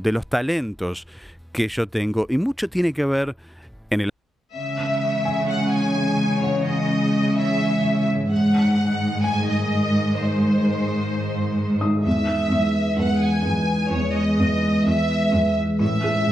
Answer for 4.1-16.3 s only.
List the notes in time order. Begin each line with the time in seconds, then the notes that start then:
4.55 C#3 E3 G#3 G#4 C#5 E5
5.25 G#5
5.49 F#5
5.73 G#5
6.43 C#5 F#5
6.66 D#5
7.37 E5
8.29 G#2 D#3 G#3 G#4 D#5 F#5
9.24 G#5
9.48 D#5
10.18 C5
11.81 D#4 D#6
12.05 E2 E3 G#3 G#4 B4 E5
12.52 E2
12.99 E2 B4 F#5
13.23 G#5
13.46 E2
13.93 E2 C#5
14.17 D#5
14.40 E2
14.87 E2 E5
15.34 E2
15.80 A2 C#4 E4 C#5 E5
16.04 G#3 G#4